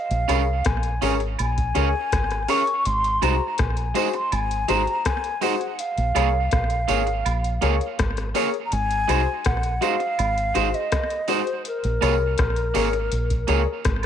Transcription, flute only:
0, 0, Header, 1, 2, 480
1, 0, Start_track
1, 0, Key_signature, -5, "minor"
1, 0, Tempo, 733227
1, 1866, Time_signature, 4, 2, 24, 8
1, 9202, End_track
2, 0, Start_track
2, 0, Title_t, "Flute"
2, 0, Program_c, 0, 73
2, 0, Note_on_c, 0, 77, 95
2, 433, Note_on_c, 0, 80, 82
2, 443, Note_off_c, 0, 77, 0
2, 733, Note_off_c, 0, 80, 0
2, 917, Note_on_c, 0, 80, 97
2, 1633, Note_on_c, 0, 85, 93
2, 1643, Note_off_c, 0, 80, 0
2, 1873, Note_on_c, 0, 84, 109
2, 1883, Note_off_c, 0, 85, 0
2, 2114, Note_on_c, 0, 82, 93
2, 2124, Note_off_c, 0, 84, 0
2, 2354, Note_on_c, 0, 80, 76
2, 2364, Note_off_c, 0, 82, 0
2, 2717, Note_on_c, 0, 84, 86
2, 2727, Note_off_c, 0, 80, 0
2, 2836, Note_on_c, 0, 80, 96
2, 2846, Note_off_c, 0, 84, 0
2, 3073, Note_on_c, 0, 82, 97
2, 3083, Note_off_c, 0, 80, 0
2, 3316, Note_on_c, 0, 80, 88
2, 3326, Note_off_c, 0, 82, 0
2, 3557, Note_on_c, 0, 78, 82
2, 3567, Note_off_c, 0, 80, 0
2, 3795, Note_on_c, 0, 77, 97
2, 3805, Note_off_c, 0, 78, 0
2, 5231, Note_off_c, 0, 77, 0
2, 5667, Note_on_c, 0, 82, 83
2, 5714, Note_on_c, 0, 80, 117
2, 5724, Note_off_c, 0, 82, 0
2, 6194, Note_on_c, 0, 78, 96
2, 6204, Note_off_c, 0, 80, 0
2, 6433, Note_on_c, 0, 77, 105
2, 6443, Note_off_c, 0, 78, 0
2, 7034, Note_on_c, 0, 75, 95
2, 7044, Note_off_c, 0, 77, 0
2, 7395, Note_on_c, 0, 72, 82
2, 7405, Note_off_c, 0, 75, 0
2, 7631, Note_off_c, 0, 72, 0
2, 7638, Note_on_c, 0, 70, 88
2, 9046, Note_off_c, 0, 70, 0
2, 9202, End_track
0, 0, End_of_file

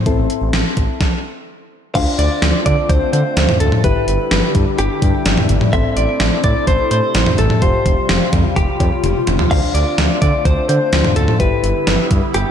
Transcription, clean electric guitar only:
0, 0, Header, 1, 2, 480
1, 0, Start_track
1, 0, Tempo, 472441
1, 61, Time_signature, 4, 2, 24, 8
1, 12703, End_track
2, 0, Start_track
2, 0, Title_t, "Clean electric guitar"
2, 0, Program_c, 0, 27
2, 0, Note_on_c, 0, 72, 85
2, 1461, Note_off_c, 0, 72, 0
2, 1983, Note_on_c, 0, 77, 113
2, 2217, Note_off_c, 0, 77, 0
2, 2221, Note_on_c, 0, 74, 102
2, 2688, Note_off_c, 0, 74, 0
2, 2700, Note_on_c, 0, 74, 98
2, 2941, Note_on_c, 0, 72, 96
2, 2948, Note_off_c, 0, 74, 0
2, 3164, Note_off_c, 0, 72, 0
2, 3179, Note_on_c, 0, 72, 97
2, 3655, Note_off_c, 0, 72, 0
2, 3659, Note_on_c, 0, 69, 85
2, 3897, Note_off_c, 0, 69, 0
2, 3901, Note_on_c, 0, 71, 84
2, 4581, Note_off_c, 0, 71, 0
2, 4863, Note_on_c, 0, 67, 111
2, 5541, Note_off_c, 0, 67, 0
2, 5821, Note_on_c, 0, 76, 113
2, 6057, Note_off_c, 0, 76, 0
2, 6061, Note_on_c, 0, 74, 106
2, 6530, Note_off_c, 0, 74, 0
2, 6542, Note_on_c, 0, 74, 106
2, 6778, Note_off_c, 0, 74, 0
2, 6783, Note_on_c, 0, 72, 100
2, 7010, Note_off_c, 0, 72, 0
2, 7022, Note_on_c, 0, 72, 96
2, 7504, Note_on_c, 0, 69, 86
2, 7516, Note_off_c, 0, 72, 0
2, 7743, Note_on_c, 0, 72, 86
2, 7750, Note_off_c, 0, 69, 0
2, 8421, Note_off_c, 0, 72, 0
2, 8701, Note_on_c, 0, 67, 105
2, 9380, Note_off_c, 0, 67, 0
2, 9661, Note_on_c, 0, 77, 112
2, 9897, Note_off_c, 0, 77, 0
2, 9901, Note_on_c, 0, 74, 103
2, 10367, Note_off_c, 0, 74, 0
2, 10380, Note_on_c, 0, 74, 97
2, 10620, Note_on_c, 0, 72, 99
2, 10628, Note_off_c, 0, 74, 0
2, 10848, Note_off_c, 0, 72, 0
2, 10860, Note_on_c, 0, 72, 97
2, 11335, Note_off_c, 0, 72, 0
2, 11339, Note_on_c, 0, 69, 85
2, 11575, Note_off_c, 0, 69, 0
2, 11580, Note_on_c, 0, 71, 86
2, 12260, Note_off_c, 0, 71, 0
2, 12542, Note_on_c, 0, 67, 108
2, 12703, Note_off_c, 0, 67, 0
2, 12703, End_track
0, 0, End_of_file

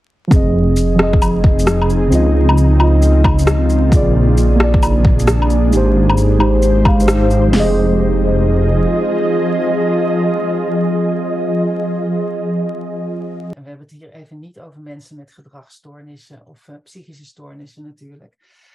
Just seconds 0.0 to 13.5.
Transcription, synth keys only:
0, 0, Header, 1, 2, 480
1, 0, Start_track
1, 0, Key_signature, -4, "minor"
1, 0, Tempo, 451128
1, 335, Time_signature, 4, 2, 24, 8
1, 14398, End_track
2, 0, Start_track
2, 0, Title_t, "Synth keys"
2, 0, Program_c, 0, 88
2, 291, Note_on_c, 0, 53, 77
2, 320, Note_on_c, 0, 60, 67
2, 349, Note_on_c, 0, 68, 65
2, 378, Note_on_c, 0, 75, 81
2, 544, Control_c, 0, 64, 127
2, 1000, Note_off_c, 0, 53, 0
2, 1013, Note_on_c, 0, 53, 77
2, 1027, Note_off_c, 0, 60, 0
2, 1041, Note_off_c, 0, 68, 0
2, 1043, Note_on_c, 0, 60, 71
2, 1055, Note_off_c, 0, 75, 0
2, 1068, Note_on_c, 0, 68, 70
2, 1095, Note_on_c, 0, 75, 88
2, 2205, Note_on_c, 0, 49, 72
2, 2213, Note_off_c, 0, 53, 0
2, 2220, Note_off_c, 0, 60, 0
2, 2232, Note_on_c, 0, 60, 68
2, 2241, Note_off_c, 0, 68, 0
2, 2254, Note_off_c, 0, 75, 0
2, 2261, Note_on_c, 0, 65, 67
2, 2270, Control_c, 0, 64, 0
2, 2288, Note_on_c, 0, 75, 81
2, 2475, Control_c, 0, 64, 127
2, 2918, Note_off_c, 0, 49, 0
2, 2930, Note_on_c, 0, 49, 83
2, 2943, Note_off_c, 0, 60, 0
2, 2957, Note_off_c, 0, 65, 0
2, 2962, Note_on_c, 0, 60, 71
2, 2970, Note_off_c, 0, 75, 0
2, 2989, Note_on_c, 0, 65, 73
2, 3018, Note_on_c, 0, 75, 89
2, 4132, Note_off_c, 0, 49, 0
2, 4133, Note_on_c, 0, 58, 75
2, 4147, Note_off_c, 0, 60, 0
2, 4147, Note_off_c, 0, 65, 0
2, 4160, Note_on_c, 0, 65, 69
2, 4176, Note_off_c, 0, 75, 0
2, 4187, Control_c, 0, 64, 0
2, 4191, Note_on_c, 0, 68, 70
2, 4216, Note_on_c, 0, 74, 88
2, 4348, Control_c, 0, 64, 127
2, 4835, Note_off_c, 0, 58, 0
2, 4848, Note_on_c, 0, 58, 77
2, 4862, Note_off_c, 0, 65, 0
2, 4875, Note_on_c, 0, 65, 73
2, 4882, Note_off_c, 0, 68, 0
2, 4895, Note_off_c, 0, 74, 0
2, 4904, Note_on_c, 0, 68, 74
2, 4932, Note_on_c, 0, 74, 90
2, 6047, Note_on_c, 0, 56, 78
2, 6051, Note_off_c, 0, 58, 0
2, 6064, Note_off_c, 0, 65, 0
2, 6077, Note_on_c, 0, 63, 70
2, 6078, Note_off_c, 0, 68, 0
2, 6092, Note_off_c, 0, 74, 0
2, 6104, Note_on_c, 0, 67, 70
2, 6109, Control_c, 0, 64, 0
2, 6134, Note_on_c, 0, 72, 87
2, 6270, Control_c, 0, 64, 127
2, 6770, Note_off_c, 0, 56, 0
2, 6785, Note_off_c, 0, 63, 0
2, 6789, Note_on_c, 0, 56, 81
2, 6799, Note_off_c, 0, 67, 0
2, 6803, Note_on_c, 0, 63, 73
2, 6814, Note_off_c, 0, 72, 0
2, 6818, Note_on_c, 0, 67, 73
2, 6831, Note_on_c, 0, 72, 90
2, 7264, Note_off_c, 0, 56, 0
2, 7271, Note_off_c, 0, 63, 0
2, 7276, Note_on_c, 0, 56, 76
2, 7279, Note_off_c, 0, 67, 0
2, 7285, Note_off_c, 0, 72, 0
2, 7289, Note_on_c, 0, 63, 70
2, 7304, Note_on_c, 0, 67, 68
2, 7319, Note_on_c, 0, 77, 81
2, 7402, Note_off_c, 0, 56, 0
2, 7408, Note_off_c, 0, 63, 0
2, 7416, Note_off_c, 0, 67, 0
2, 7423, Note_off_c, 0, 77, 0
2, 7427, Note_on_c, 0, 56, 79
2, 7442, Note_on_c, 0, 63, 71
2, 7457, Note_on_c, 0, 67, 70
2, 7469, Note_on_c, 0, 72, 86
2, 7532, Note_off_c, 0, 56, 0
2, 7539, Note_off_c, 0, 63, 0
2, 7547, Note_off_c, 0, 67, 0
2, 7553, Note_off_c, 0, 72, 0
2, 7952, Note_on_c, 0, 53, 87
2, 7997, Note_on_c, 0, 60, 73
2, 8029, Control_c, 0, 64, 0
2, 8041, Note_on_c, 0, 68, 79
2, 8079, Note_on_c, 0, 75, 95
2, 8218, Control_c, 0, 64, 127
2, 13110, Note_off_c, 0, 53, 0
2, 13155, Note_off_c, 0, 60, 0
2, 13199, Note_off_c, 0, 68, 0
2, 13237, Note_off_c, 0, 75, 0
2, 14398, End_track
0, 0, End_of_file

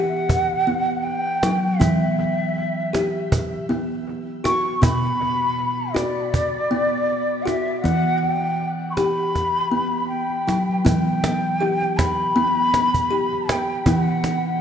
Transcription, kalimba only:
0, 0, Header, 1, 2, 480
1, 0, Start_track
1, 0, Key_signature, 1, "minor"
1, 0, Tempo, 753769
1, 1151, Time_signature, 4, 2, 24, 8
1, 9298, End_track
2, 0, Start_track
2, 0, Title_t, "Kalimba"
2, 0, Program_c, 0, 108
2, 0, Note_on_c, 0, 52, 74
2, 0, Note_on_c, 0, 67, 69
2, 428, Note_on_c, 0, 59, 63
2, 431, Note_off_c, 0, 67, 0
2, 909, Note_off_c, 0, 59, 0
2, 912, Note_on_c, 0, 54, 67
2, 1123, Note_off_c, 0, 52, 0
2, 1145, Note_on_c, 0, 59, 69
2, 1148, Note_on_c, 0, 52, 69
2, 1152, Note_off_c, 0, 54, 0
2, 1628, Note_off_c, 0, 59, 0
2, 1868, Note_on_c, 0, 67, 62
2, 2350, Note_off_c, 0, 67, 0
2, 2352, Note_on_c, 0, 59, 66
2, 2829, Note_on_c, 0, 66, 74
2, 2832, Note_off_c, 0, 59, 0
2, 3046, Note_off_c, 0, 52, 0
2, 3067, Note_on_c, 0, 47, 67
2, 3069, Note_on_c, 0, 59, 72
2, 3071, Note_off_c, 0, 66, 0
2, 3551, Note_off_c, 0, 59, 0
2, 3786, Note_on_c, 0, 66, 72
2, 4269, Note_off_c, 0, 66, 0
2, 4272, Note_on_c, 0, 59, 74
2, 4748, Note_on_c, 0, 66, 74
2, 4752, Note_off_c, 0, 59, 0
2, 4964, Note_off_c, 0, 47, 0
2, 4990, Note_off_c, 0, 66, 0
2, 4991, Note_on_c, 0, 52, 67
2, 4993, Note_on_c, 0, 59, 63
2, 5472, Note_off_c, 0, 59, 0
2, 5712, Note_on_c, 0, 67, 70
2, 6187, Note_on_c, 0, 59, 62
2, 6192, Note_off_c, 0, 67, 0
2, 6669, Note_off_c, 0, 59, 0
2, 6671, Note_on_c, 0, 54, 65
2, 6885, Note_off_c, 0, 52, 0
2, 6908, Note_on_c, 0, 59, 74
2, 6910, Note_on_c, 0, 52, 65
2, 6911, Note_off_c, 0, 54, 0
2, 7389, Note_off_c, 0, 59, 0
2, 7391, Note_on_c, 0, 67, 65
2, 7869, Note_on_c, 0, 59, 86
2, 7870, Note_off_c, 0, 67, 0
2, 8346, Note_on_c, 0, 67, 60
2, 8349, Note_off_c, 0, 59, 0
2, 8803, Note_off_c, 0, 52, 0
2, 8827, Note_off_c, 0, 67, 0
2, 8828, Note_on_c, 0, 59, 82
2, 8830, Note_on_c, 0, 52, 70
2, 9298, Note_off_c, 0, 52, 0
2, 9298, Note_off_c, 0, 59, 0
2, 9298, End_track
0, 0, End_of_file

